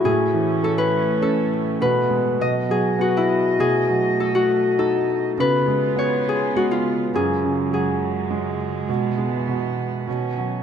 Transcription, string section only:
Already playing: A2
0.05 A3 C#4
1.80 B2 E3 B3
2.39 F#3 D#5
3.60 A3
5.38 C#3 B3 F4
7.12 F#2 C#3 G#3
8.87 B2 E3 B3
10.06 D#3 C#4

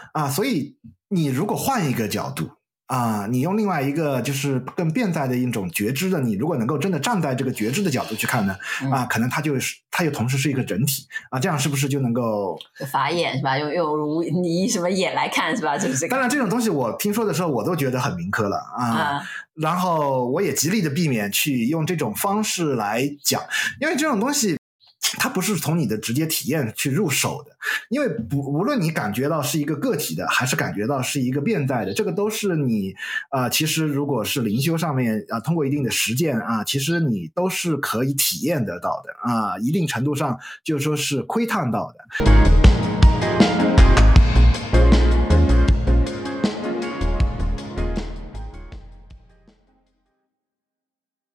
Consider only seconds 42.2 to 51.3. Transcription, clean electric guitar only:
42.26 D#4 F4 G#4 C#5
43.02 A#5, muted clean electric guitar stroke
43.21 F4 G4 G#4 D#5 G#5
43.41 F5
43.78 F4 G4 G#4 D#5
44.55 muted clean electric guitar stroke
44.73 C#4 G#4 C5
45.30 muted clean electric guitar stroke
45.49 C#4 G#4 C5
46.06 muted clean electric guitar stroke
46.25 C#4 G#4 C5
46.82 F4 G#4 C#5
47.58 muted clean electric guitar stroke
47.77 F4 G#4 D#5
48.34 muted clean electric guitar stroke
48.53 F4 G#4 C#5
49.10 muted clean electric guitar stroke
49.29 G4 G#4 D#5
49.86 muted clean electric guitar stroke
50.06 G4 G#4 D#5

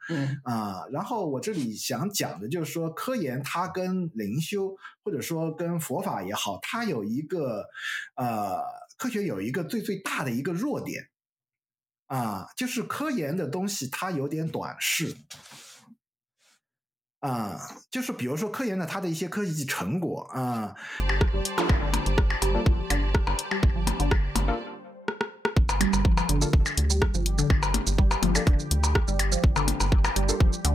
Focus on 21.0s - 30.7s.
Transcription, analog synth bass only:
Already playing: G1
21.34 G1
21.69 G1
22.06 G1
22.42 G1
22.66 G1
22.90 G1
23.27 G1
23.63 G1
24.00 G1
24.36 G1
25.57 G1
25.93 G1
26.29 G1
26.53 F1
26.78 D2
27.14 G1
27.50 G1
27.87 G1
28.23 G1
28.47 F1
28.71 D2
29.08 G1
29.44 G1
29.80 G1
30.16 G1
30.40 F1
30.65 D2

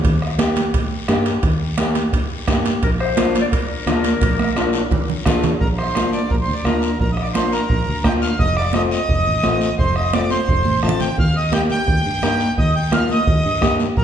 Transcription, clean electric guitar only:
0.38 A#3 D#4 G4
1.09 A#3 D#4 G4
1.79 A#3 D#4 G4
2.48 A#3 D#4 G4
3.17 A#3 D4 F4
3.88 A#3 D4 F4
4.56 A#3 D4 F4
5.26 A#3 D4 F4
5.96 A#3 D4 F4
6.65 A#3 D4 F4
7.35 A#3 D4 F4
8.04 A#3 D4 F4
8.73 A3 C4 F4
9.43 A3 C4 F4
10.14 A3 C4 F4
10.83 A3 C4 F4
11.52 A#3 D#4 G4
12.23 A#3 D#4 A#4
12.92 A#3 D#4 F4
13.61 A#3 D#4 G4

